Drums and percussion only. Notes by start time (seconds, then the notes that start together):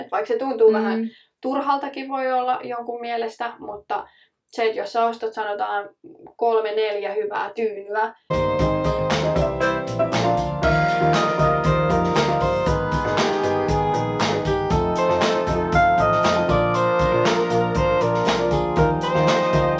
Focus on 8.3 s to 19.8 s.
8.33 kick, closed hi-hat, tambourine
8.59 kick, closed hi-hat, tambourine
8.84 kick, closed hi-hat, tambourine
9.10 snare, clap, closed hi-hat, tambourine
9.36 kick, closed hi-hat, tambourine
9.61 closed hi-hat, tambourine
9.87 closed hi-hat, tambourine
10.12 snare, clap, closed hi-hat, tambourine
10.37 kick, closed hi-hat, tambourine
10.63 kick, crash, tambourine
10.88 closed hi-hat, tambourine
11.14 snare, clap, closed hi-hat, tambourine
11.27 snare
11.39 kick, closed hi-hat, tambourine
11.64 kick, closed hi-hat, tambourine
11.89 kick, closed hi-hat, tambourine
12.03 snare
12.14 snare, clap, closed hi-hat, tambourine
12.40 kick, open hi-hat, tambourine
12.66 kick, closed hi-hat, tambourine
12.91 kick, closed hi-hat, tambourine
13.06 snare
13.18 snare, clap, closed hi-hat, tambourine
13.32 snare
13.43 closed hi-hat, tambourine
13.68 kick, closed hi-hat, tambourine
13.94 closed hi-hat
14.19 snare, clap, closed hi-hat, tambourine
14.45 kick, closed hi-hat, tambourine
14.70 kick, closed hi-hat, tambourine
14.95 closed hi-hat, tambourine
15.09 snare
15.21 snare, clap, closed hi-hat, tambourine
15.47 kick, closed hi-hat, tambourine
15.72 kick, closed hi-hat
15.98 kick, closed hi-hat
16.12 snare
16.23 snare, clap, closed hi-hat, tambourine
16.49 kick, closed hi-hat, tambourine
16.74 closed hi-hat, tambourine
16.99 kick, closed hi-hat, tambourine
17.25 snare, clap, closed hi-hat, tambourine
17.38 snare
17.50 closed hi-hat, tambourine
17.74 kick, closed hi-hat
18.01 closed hi-hat, tambourine
18.14 snare
18.25 snare, clap, closed hi-hat, tambourine
18.51 kick, closed hi-hat, tambourine
18.76 kick, closed hi-hat, tambourine
19.01 closed hi-hat, tambourine
19.15 snare
19.27 snare, clap, closed hi-hat, tambourine
19.41 snare
19.53 kick, closed hi-hat, tambourine